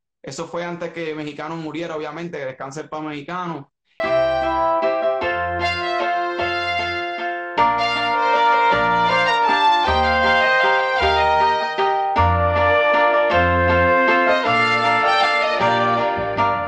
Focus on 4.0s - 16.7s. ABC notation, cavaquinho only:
X:1
M:3/4
L:1/8
Q:1/4=157
K:F
V:1 name="Cavaquinho"
[EGce]2 [EGce]2 [EGce] [Gce] | [FAcf]2 [FAcf]2 [FAcf]2 | [FAcf]2 [FAcf]2 [FAcf]2 | [K:Bb] [DBdf]2 [DBdf]2 [DBdf]2 |
[DBdf]2 [DBdf]2 [DBdf]2 | [GBeg]2 [GBeg] [Beg] [GBeg]2 | [GBeg]2 [GBeg] [Beg] [GBeg]2 | [DBdf]2 [DBdf]2 [DBdf] [Bdf] |
[FAcf]2 [FAcf]2 [FAcf] [Acf] | [Ddf]2 [DBdf] [Bdf] [Ddf]2 | [DBdf]2 [DBdf]2 [DBdf]2 |]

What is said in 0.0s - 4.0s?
Eso fue antes que Mexicano muriera, obviamente, descanse para Mexicano.